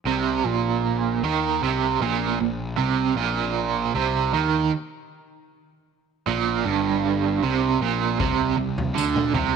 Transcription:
0.05 0.42 C2 medium
0.05 0.46 C3 loud
0.45 1.19 A#1 medium
0.45 1.22 A#2 loud
1.23 1.59 D#2 medium
1.23 1.61 D#3 loud
1.62 1.98 C2 loud
1.62 2.00 C3 loud
2.01 2.37 A#1 medium
2.01 2.39 A#2 loud
2.40 2.76 A#1 medium
2.40 2.71 A#2 medium
2.77 3.14 C2 medium
2.77 3.15 C3 medium
3.16 3.90 A#1 medium
3.16 3.93 A#2 loud
3.95 4.31 C2 loud
3.95 4.32 C3 loud
4.34 4.70 D#2 medium
4.34 4.71 D#3 loud
6.27 6.63 A#1 medium
6.27 6.64 A#2 loud
6.65 7.39 G1 medium
6.65 7.41 G2 loud
7.42 7.78 C2 medium
7.42 7.80 C3 medium
7.81 8.17 A#1 medium
7.81 8.19 A#2 medium
8.20 8.56 C2 medium
8.20 8.56 C3 loud
8.20 kick loud
8.20 floor tom medium
8.58 8.94 C2 medium
8.58 8.89 C3 medium
8.78 floor tom medium
8.95 9.32 D2 medium
8.95 9.34 D3 medium
8.95 tambourine medium
9.16 mid tom medium
9.34 9.55 C2 medium
9.34 9.55 C3 loud
9.34 floor tom medium

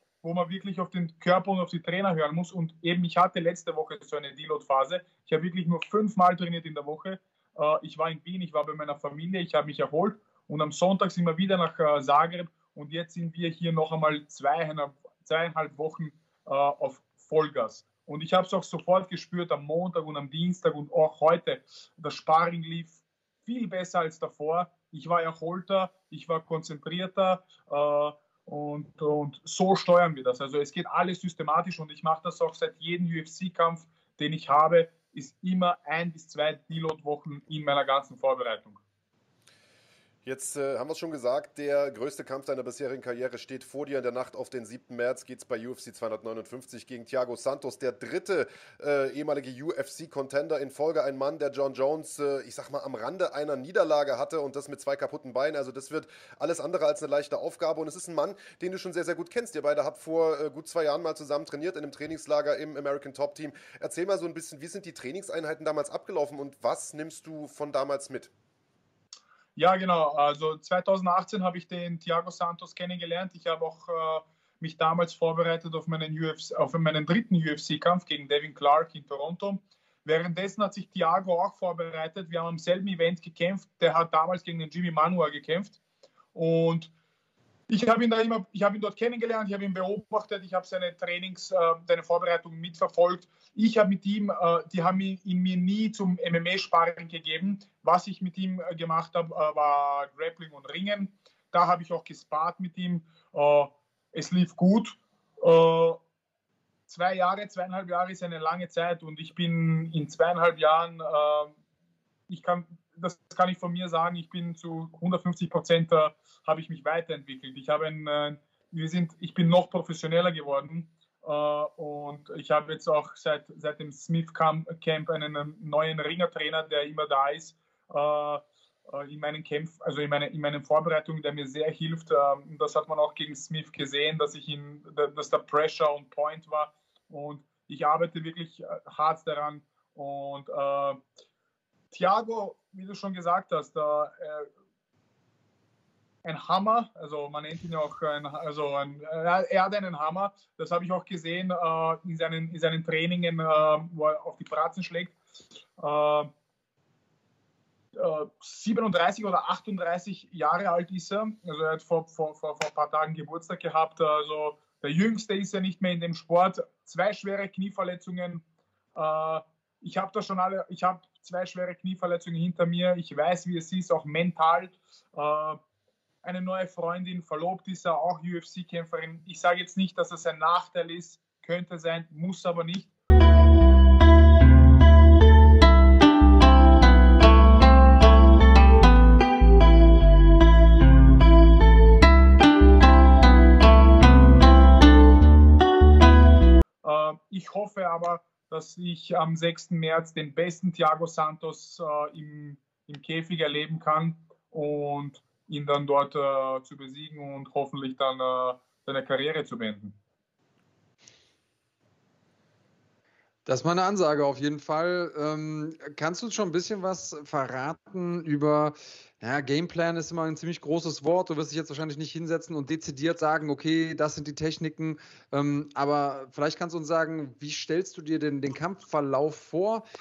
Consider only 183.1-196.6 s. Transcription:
183.10 184.50 A3 medium
183.10 185.11 B3 medium
183.10 183.20 F#4 medium
183.20 183.56 D2 medium
183.20 183.99 E4 medium
183.60 183.96 C2 medium
184.01 184.36 D2 loud
184.01 184.41 E4 medium
184.40 184.76 D2 loud
184.40 184.81 C3 medium
184.80 185.16 D2 loud
184.80 185.21 E4 medium
185.20 185.56 D2 loud
185.20 185.61 A4 medium
185.61 185.96 C2 loud
185.61 187.88 E4 loud
186.01 188.44 D4 loud
186.01 186.40 G4 medium
186.21 186.38 C2 medium
186.41 186.76 C2 medium
186.41 186.88 C4 loud
186.41 187.19 E4 medium
186.81 187.16 B1 loud
186.81 187.68 B3 medium
187.21 187.56 C2 loud
187.21 188.02 A3 loud
187.21 187.61 E4 medium
187.60 187.96 C2 loud
187.60 188.01 C4 medium
187.60 188.89 C4 medium
188.01 188.36 C2 loud
188.01 190.91 A3 medium
188.01 188.40 E4 medium
188.40 188.76 C2 loud
188.40 188.81 A4 medium
188.56 188.86 G3 medium
188.81 189.16 A1 loud
188.81 191.52 B3 medium
189.21 189.60 G4 medium
189.41 189.58 A1 loud
189.61 189.96 A1 loud
189.61 190.39 E4 medium
190.01 190.36 G1 loud
190.41 190.76 A1 loud
190.41 190.81 E4 medium
190.81 191.16 A1 medium
190.81 191.21 C3 medium
191.21 191.56 A1 loud
191.21 191.60 E4 medium
191.61 191.96 A1 loud
191.61 192.01 A4 medium
192.01 192.36 C2 loud
192.01 194.29 E4 loud
192.41 194.81 D4 loud
192.41 192.80 G4 medium
192.61 192.78 C2 loud
192.81 193.16 C2 loud
192.81 193.29 C4 loud
192.81 193.59 E4 medium
193.21 193.56 B1 medium
193.21 194.02 B3 medium
193.61 193.96 C2 loud
193.61 196.51 A3 medium
193.61 194.01 E4 medium
194.01 194.36 C2 loud
194.01 194.41 C3 medium
194.01 194.48 B3 loud
194.41 194.76 C2 loud
194.41 196.08 C4 loud
194.41 194.80 E4 medium
194.80 195.16 C2 loud
194.80 196.62 D4 loud
194.80 195.21 A4 medium
195.21 195.56 D2 loud
195.61 196.00 F#4 medium
195.81 195.98 D2 medium
196.01 196.36 D2 loud
196.01 196.62 B3 medium
196.01 196.62 E4 medium
196.41 196.62 B1 medium

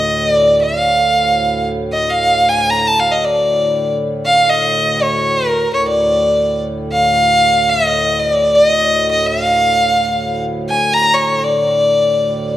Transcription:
0.00 5.66 D2 medium
0.00 5.66 A2 medium
0.00 0.30 D#5 medium
0.30 0.59 D5 medium
0.63 1.65 F5 medium
1.93 2.12 D#5 medium
2.10 2.50 F5 medium
2.49 2.72 G#5 medium
2.70 2.89 A#5 medium
2.87 3.01 A5 medium
3.00 3.13 F5 medium
3.12 3.26 D#5 medium
3.25 3.94 D5 medium
4.26 4.51 F5 medium
4.50 5.04 D#5 medium
5.03 5.50 C#5 medium
5.50 5.72 A#4 medium
5.67 12.56 D2 medium
5.67 12.56 A2 medium
5.73 5.87 C#5 medium
5.88 6.61 D5 medium
6.92 7.71 F5 medium
7.69 8.21 D#5 medium
8.19 8.55 D5 medium
8.55 8.66 D5 medium
8.66 9.10 D#5 medium
9.11 9.29 D#5 medium
9.27 10.42 F5 medium
10.69 10.95 G#5 medium
10.94 11.15 A#5 medium
11.14 11.45 C#5 medium
11.44 12.56 D5 medium

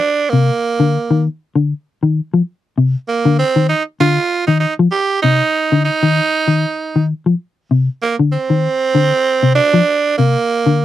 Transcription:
0.00 0.31 D4 loud
0.29 0.50 C3 medium
0.29 1.23 A#3 medium
0.80 0.97 D3 medium
1.11 1.27 D#3 medium
1.56 1.72 D3 medium
2.03 2.20 D#3 medium
2.34 2.41 F3 medium
2.78 2.95 C3 medium
3.08 3.37 A#3 medium
3.25 3.42 D3 medium
3.39 3.68 C4 medium
3.56 3.73 D#3 medium
3.69 3.83 D#4 medium
4.00 4.17 D3 medium
4.00 4.45 F4 loud
4.47 4.65 D#3 medium
4.47 4.59 D#4 medium
4.60 4.74 D#4 medium
4.79 4.87 F3 medium
4.91 5.21 G4 loud
5.22 5.41 C3 medium
5.22 5.81 D#4 loud
5.72 5.89 D3 medium
5.85 7.04 D#4 medium
6.03 6.20 D#3 medium
6.48 6.64 D#3 medium
6.96 7.12 D#3 medium
7.26 7.34 F3 medium
7.71 7.88 C3 medium
8.02 8.16 A#3 medium
8.19 8.36 D3 medium
8.32 9.52 C4 loud
8.50 8.67 D#3 medium
8.95 9.11 D3 medium
9.43 9.59 C3 medium
9.55 10.13 D4 loud
9.74 9.81 F3 medium
10.18 10.35 C3 medium
10.18 10.85 A#3 medium
10.66 10.83 D3 medium

